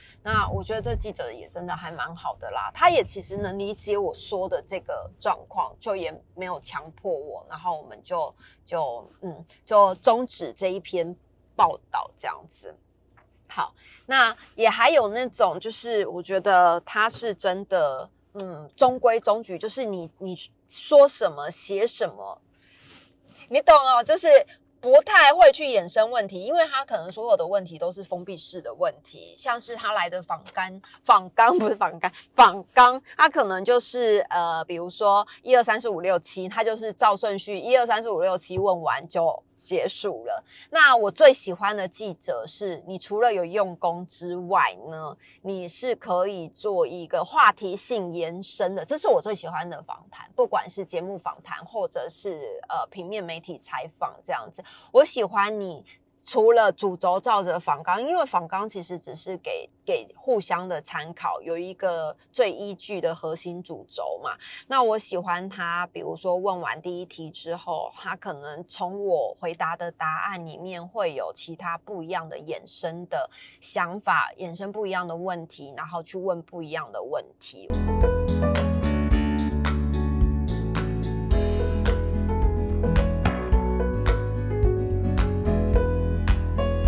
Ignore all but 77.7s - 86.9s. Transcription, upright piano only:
Already playing: B4
77.88 A4
78.03 B4
78.42 D5
78.57 C#5
81.32 G#4
81.60 B4
81.87 B4
82.29 A4
82.42 G#4
82.83 B4
82.98 C#5
83.53 A4
83.80 B4
84.09 B4
84.50 G#4
84.65 F#4
85.21 G#4
85.76 B4
86.58 C#5

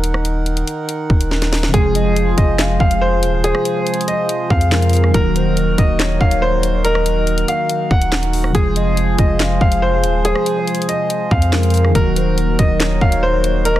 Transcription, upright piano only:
1.74 G#4
2.38 D#5
2.80 F5
3.01 C5
3.44 G#4
4.08 D#5
4.50 F5
5.14 A#4
5.78 D#5
6.21 F5
6.42 C5
6.84 A#4
7.48 F5
7.91 F#5
8.55 G#4
9.18 D#5
9.61 F5
9.82 C5
10.25 G#4
10.89 D#5
11.31 F5
11.95 A#4
12.59 D#5
13.01 F5
13.23 C5
13.65 A#4

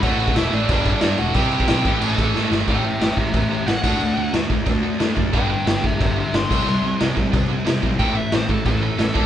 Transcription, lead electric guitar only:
0.03 F#4 F#5
0.36 E4 E5
0.54 D4 D5
0.95 D4 D5
1.18 F#4 F#5
1.35 G4 G5
2.00 A4 A5
2.70 E5 G5
2.85 E5 G5
3.02 E5 G5
3.19 G4 E5
3.34 G4 E5
3.49 G4 E5
3.66 F#5
5.33 B4 G5
5.50 B4 G5
5.67 B4 G5
5.85 G4 E5
6.02 G4 E5
6.19 G4 E5
6.35 C6
7.99 G5
8.16 E5
8.34 C5
8.49 A4
8.66 A4

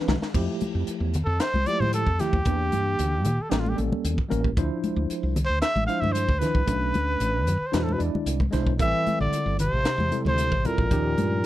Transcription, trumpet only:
1.25 A4
1.40 C5
1.67 D5
1.80 C5
1.94 A4
2.20 G4
3.42 A4
3.50 G4
3.59 F4
3.69 G4
5.46 C5
5.62 E5
5.87 F5
6.01 E5
6.12 C5
6.39 B4
7.66 C5
7.75 B4
7.84 A4
7.92 B4
8.81 E5
9.21 D5
9.60 C5
10.28 C5
10.66 A#4

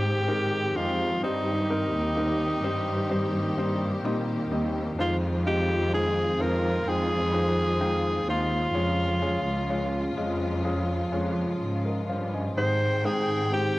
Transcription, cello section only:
Already playing: G#2
0.76 F2
1.23 G2
1.93 D#2
2.64 G2
3.57 G2
4.04 A#2
4.51 D#2
4.99 F2
6.39 F2
6.86 F2
8.27 D#2
8.73 F2
9.45 C#2
10.17 F2
11.11 F2
11.61 G#2
12.09 G2
12.57 G#2

